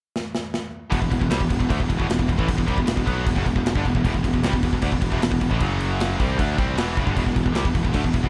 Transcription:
0.16 snare
0.35 snare
0.54 snare
0.91 picked electric bass E1, distorted electric guitar E2 B2, kick, crash
1.01 picked electric bass E1, distorted electric guitar E2 B2, kick
1.10 picked electric bass E1, distorted electric guitar E2 B2, kick, crash
1.19 picked electric bass E1, distorted electric guitar E2 B2, kick
1.30 picked electric bass C2, distorted electric guitar C3 G3, snare, crash
1.40 picked electric bass E1, distorted electric guitar E2 B2, kick
1.49 picked electric bass E1, distorted electric guitar E2 B2, kick, crash
1.60 picked electric bass E1, distorted electric guitar E2 B2, kick
1.70 picked electric bass D2, distorted electric guitar D3 A3, kick, crash
1.80 picked electric bass E1, distorted electric guitar E2 B2, kick
1.89 picked electric bass E1, distorted electric guitar E2 B2, kick, crash
1.98 picked electric bass E1, distorted electric guitar E2 B2, kick
2.09 picked electric bass E1, distorted electric guitar E2 B2, snare, crash
2.19 picked electric bass E1, distorted electric guitar E2 B2, kick
2.28 picked electric bass E1, distorted electric guitar E2 B2, kick, crash
2.38 picked electric bass A1, distorted electric guitar A2 E3, kick
2.48 picked electric bass E1, distorted electric guitar E2 B2, kick, crash
2.57 picked electric bass E1, distorted electric guitar E2 B2, kick
2.67 picked electric bass C2, distorted electric guitar C3 G3, kick, crash
2.76 picked electric bass E1, distorted electric guitar E2 B2, kick
2.85 picked electric bass E1, distorted electric guitar E2 B2, snare, crash
2.97 picked electric bass E1, distorted electric guitar E2 B2, kick
3.06 picked electric bass B1, distorted electric guitar B2 F#3 B3, kick, crash
3.26 picked electric bass E1, distorted electric guitar E2 B2, kick, crash
3.36 picked electric bass F#1, distorted electric guitar F#2 C#3, kick
3.46 picked electric bass E1, distorted electric guitar E2 B2, kick, crash
3.55 picked electric bass E1, distorted electric guitar E2 B2, kick
3.66 picked electric bass E1, distorted electric guitar E2 B2, snare, crash
3.75 picked electric bass G1, distorted electric guitar G2 D3, kick
3.85 picked electric bass E1, distorted electric guitar E2 B2, kick, crash
3.95 picked electric bass E1, distorted electric guitar E2 B2, kick
4.04 picked electric bass E1, distorted electric guitar E2 B2, kick, crash
4.13 picked electric bass E1, distorted electric guitar E2 B2, kick
4.23 picked electric bass E1, distorted electric guitar E2 B2, kick, crash
4.33 picked electric bass E1, distorted electric guitar E2 B2, kick
4.43 picked electric bass C2, distorted electric guitar C3 G3, snare, crash
4.53 picked electric bass E1, distorted electric guitar E2 B2, kick
4.63 picked electric bass E1, distorted electric guitar E2 B2, kick, crash
4.73 picked electric bass E1, distorted electric guitar E2 B2, kick
4.82 picked electric bass D2, distorted electric guitar D3 A3, kick, crash
4.92 picked electric bass E1, distorted electric guitar E2 B2, kick
5.01 picked electric bass E1, distorted electric guitar E2 B2, kick, crash
5.11 picked electric bass E1, distorted electric guitar E2 B2, kick
5.22 picked electric bass E1, distorted electric guitar E2 B2, snare, crash
5.30 picked electric bass E1, distorted electric guitar E2 B2, kick
5.41 picked electric bass E1, distorted electric guitar E2 B2, kick, crash
5.51 picked electric bass A1, distorted electric guitar A2 E3, kick
5.60 picked electric bass F#1, distorted electric guitar F#2 C#3 F#3, kick, crash
5.80 crash
6.00 snare, crash
6.19 picked electric bass C2, distorted electric guitar C3 G3 C4, kick, crash
6.38 picked electric bass D2, distorted electric guitar D3 A3 D4, kick, crash
6.57 picked electric bass C2, distorted electric guitar C3 G3 C4, kick, crash
6.76 picked electric bass E1, distorted electric guitar E2 B2 E3, snare, crash
6.95 picked electric bass F#1, distorted electric guitar F#2 C#3, kick, crash
7.03 picked electric bass G1, distorted electric guitar G2 D3, kick
7.14 picked electric bass E1, distorted electric guitar E2 B2, kick, crash
7.24 picked electric bass E1, distorted electric guitar E2 B2, kick, snare
7.28 distorted electric guitar E2
7.34 picked electric bass E1, distorted electric guitar E2 B2, kick, crash
7.43 picked electric bass E1, distorted electric guitar E2 B2, kick
7.52 picked electric bass C2, distorted electric guitar C3 G3, snare, crash
7.64 picked electric bass E1, distorted electric guitar E2 B2, kick
7.73 picked electric bass E1, distorted electric guitar E2 B2, kick, crash
7.83 picked electric bass E1, distorted electric guitar E2 B2, kick
7.93 picked electric bass D2, distorted electric guitar D3 A3, kick, crash
8.03 picked electric bass E1, distorted electric guitar E2 B2, kick
8.13 picked electric bass E1, distorted electric guitar E2 B2, kick, crash
8.23 picked electric bass E1, distorted electric guitar E2 B2, kick

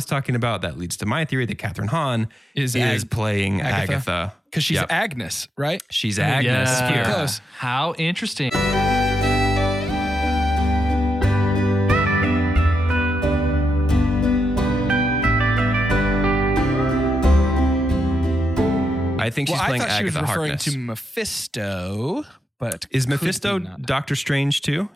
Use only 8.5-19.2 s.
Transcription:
Already playing: fiddle E5
8.54 upright bass G1, steel-string acoustic guitar G2 D3 G3 B3 D4 B4, pedal steel guitar F#4 B4 D5
8.72 pedal steel guitar G4, fiddle G5
8.88 steel-string acoustic guitar G3 B3 D4 B4
9.21 steel-string acoustic guitar G2 D3 G3 B3 D4 B4, fiddle E5
9.56 fiddle D5
9.88 upright bass D2, steel-string acoustic guitar G3 B3 D4 B4, fiddle G5
10.22 steel-string acoustic guitar G3 B3 D4 B4
10.56 steel-string acoustic guitar G2 D3 G3 B3 D4 B4
10.90 steel-string acoustic guitar G3 B3 D4 B4
11.22 steel-string acoustic guitar G2 D3 G3 B3 D4 B4, upright bass G2, pedal steel guitar G4 B4 D5
11.55 steel-string acoustic guitar G3 B3 D4 B4
11.89 upright bass F2, steel-string acoustic guitar G2 D3 G3 B3 D4 B4, grand piano D4 G4 B4, clean electric guitar E5
12.07 clean electric guitar D5
12.22 steel-string acoustic guitar G3 B3 D4 B4, clean electric guitar E5
12.40 clean electric guitar D5
12.56 upright bass E2, steel-string acoustic guitar G3 B3 D4 B4, clean electric guitar E5
12.73 clean electric guitar D5
12.89 steel-string acoustic guitar G3 B3 D4 B4, clean electric guitar B4
13.22 upright bass D2, steel-string acoustic guitar G2 D3 G3 B3 D4 B4, grand piano D4 G4 D5
13.89 upright bass G1, steel-string acoustic guitar G2 D3 G3 B3 D4 B4
14.22 steel-string acoustic guitar G3 B3 D4 B4
14.56 upright bass B1, steel-string acoustic guitar G2 D3 G3 B3 D4 B4, grand piano D4 G4 B4
14.89 steel-string acoustic guitar G3 B3 D4 B4, clean electric guitar G5
15.22 upright bass A1, steel-string acoustic guitar G3 B3 D4 B4, clean electric guitar E5
15.40 clean electric guitar D5
15.57 steel-string acoustic guitar G3 B3 D4 B4, clean electric guitar E5
15.74 clean electric guitar D5
15.89 upright bass G1, steel-string acoustic guitar G2 D3 G3 B3 D4 B4, grand piano D4 G4 B4, clean electric guitar B4
16.24 clean electric guitar G4
16.56 upright bass C2, steel-string acoustic guitar C3 G3 C4 E4 G4, pedal steel guitar C4 G4 D5
16.84 pedal steel guitar E5
16.89 steel-string acoustic guitar C4 E4 G4
17.22 upright bass D2, steel-string acoustic guitar C3 G3 C4 E4 G4, grand piano E4 G4 C5
17.56 steel-string acoustic guitar C4 E4 G4
17.89 upright bass E2, steel-string acoustic guitar G3 C4 E4 G4
18.23 steel-string acoustic guitar C4 E4 G4
18.56 upright bass F2, steel-string acoustic guitar C3 G3 C4 E4 G4, grand piano E4 G4 A4

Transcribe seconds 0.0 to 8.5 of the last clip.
talking about. That leads to my theory that Kathryn Hahn Is is, Ag- playing Agatha? Agatha Because she's Yep. Agnes, right? she's Agnes yeah. here. Close. How interesting.